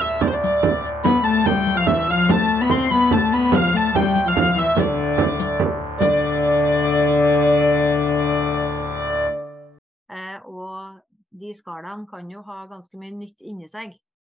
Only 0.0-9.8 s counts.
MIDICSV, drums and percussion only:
0, 0, Header, 1, 3, 480
1, 0, Start_track
1, 0, Tempo, 412371
1, 1223, Time_signature, 3, 2, 24, 8
1, 11390, End_track
2, 0, Start_track
2, 0, Title_t, "Frame drum"
2, 11, Note_on_c, 9, 64, 34
2, 128, Note_off_c, 9, 64, 0
2, 246, Note_on_c, 9, 64, 104
2, 362, Note_off_c, 9, 64, 0
2, 491, Note_on_c, 9, 64, 32
2, 607, Note_off_c, 9, 64, 0
2, 733, Note_on_c, 9, 64, 114
2, 849, Note_off_c, 9, 64, 0
2, 985, Note_on_c, 9, 64, 30
2, 1101, Note_off_c, 9, 64, 0
2, 1219, Note_on_c, 9, 64, 93
2, 1336, Note_off_c, 9, 64, 0
2, 1461, Note_on_c, 9, 64, 28
2, 1577, Note_off_c, 9, 64, 0
2, 1699, Note_on_c, 9, 64, 96
2, 1815, Note_off_c, 9, 64, 0
2, 1945, Note_on_c, 9, 64, 29
2, 2061, Note_off_c, 9, 64, 0
2, 2175, Note_on_c, 9, 64, 98
2, 2292, Note_off_c, 9, 64, 0
2, 2422, Note_on_c, 9, 64, 26
2, 2538, Note_off_c, 9, 64, 0
2, 2668, Note_on_c, 9, 64, 95
2, 2785, Note_off_c, 9, 64, 0
2, 2905, Note_on_c, 9, 64, 30
2, 3021, Note_off_c, 9, 64, 0
2, 3136, Note_on_c, 9, 64, 96
2, 3253, Note_off_c, 9, 64, 0
2, 3387, Note_on_c, 9, 64, 32
2, 3504, Note_off_c, 9, 64, 0
2, 3619, Note_on_c, 9, 64, 105
2, 3736, Note_off_c, 9, 64, 0
2, 3860, Note_on_c, 9, 64, 31
2, 3977, Note_off_c, 9, 64, 0
2, 4096, Note_on_c, 9, 64, 120
2, 4213, Note_off_c, 9, 64, 0
2, 4345, Note_on_c, 9, 64, 35
2, 4461, Note_off_c, 9, 64, 0
2, 4600, Note_on_c, 9, 64, 109
2, 4716, Note_off_c, 9, 64, 0
2, 4846, Note_on_c, 9, 64, 35
2, 4962, Note_off_c, 9, 64, 0
2, 5080, Note_on_c, 9, 64, 112
2, 5197, Note_off_c, 9, 64, 0
2, 5317, Note_on_c, 9, 64, 33
2, 5434, Note_off_c, 9, 64, 0
2, 5546, Note_on_c, 9, 64, 103
2, 5663, Note_off_c, 9, 64, 0
2, 5796, Note_on_c, 9, 64, 30
2, 5912, Note_off_c, 9, 64, 0
2, 6030, Note_on_c, 9, 64, 106
2, 6146, Note_off_c, 9, 64, 0
2, 6514, Note_on_c, 9, 64, 98
2, 6630, Note_off_c, 9, 64, 0
2, 6745, Note_on_c, 9, 64, 26
2, 6861, Note_off_c, 9, 64, 0
2, 6988, Note_on_c, 9, 64, 86
2, 7105, Note_off_c, 9, 64, 0
2, 11390, End_track
3, 0, Start_track
3, 0, Title_t, "Riq"
3, 273, Note_on_c, 9, 54, 21
3, 390, Note_off_c, 9, 54, 0
3, 510, Note_on_c, 9, 54, 54
3, 626, Note_off_c, 9, 54, 0
3, 759, Note_on_c, 9, 54, 22
3, 875, Note_off_c, 9, 54, 0
3, 992, Note_on_c, 9, 54, 21
3, 1109, Note_off_c, 9, 54, 0
3, 1227, Note_on_c, 9, 54, 72
3, 1344, Note_off_c, 9, 54, 0
3, 1702, Note_on_c, 9, 54, 20
3, 1818, Note_off_c, 9, 54, 0
3, 1940, Note_on_c, 9, 54, 50
3, 2057, Note_off_c, 9, 54, 0
3, 2669, Note_on_c, 9, 54, 69
3, 2786, Note_off_c, 9, 54, 0
3, 3149, Note_on_c, 9, 54, 19
3, 3266, Note_off_c, 9, 54, 0
3, 3388, Note_on_c, 9, 54, 54
3, 3504, Note_off_c, 9, 54, 0
3, 4112, Note_on_c, 9, 54, 69
3, 4228, Note_off_c, 9, 54, 0
3, 4598, Note_on_c, 9, 54, 22
3, 4714, Note_off_c, 9, 54, 0
3, 4838, Note_on_c, 9, 54, 51
3, 4955, Note_off_c, 9, 54, 0
3, 5562, Note_on_c, 9, 54, 72
3, 5679, Note_off_c, 9, 54, 0
3, 6042, Note_on_c, 9, 54, 21
3, 6158, Note_off_c, 9, 54, 0
3, 6282, Note_on_c, 9, 54, 59
3, 6398, Note_off_c, 9, 54, 0
3, 7002, Note_on_c, 9, 54, 84
3, 7119, Note_off_c, 9, 54, 0
3, 11390, End_track
0, 0, End_of_file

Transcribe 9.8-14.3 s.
Uh, og de skallene kan jo ha ganske mye nytt inni seg.